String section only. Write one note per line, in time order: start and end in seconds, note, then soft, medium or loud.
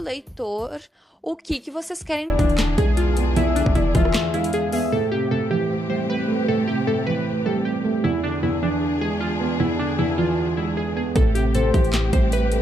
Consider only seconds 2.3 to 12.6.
2.30 4.89 E3 medium
2.30 4.89 D4 medium
2.30 4.89 G#4 medium
4.92 8.01 A3 medium
4.92 8.01 C4 medium
4.92 8.01 G4 medium
8.04 11.13 E3 medium
8.04 11.13 D4 medium
8.04 11.13 G#4 loud
11.16 12.62 A3 medium
11.16 12.62 C4 medium
11.16 12.62 G4 medium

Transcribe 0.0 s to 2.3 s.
o leitor o que, que vocês querem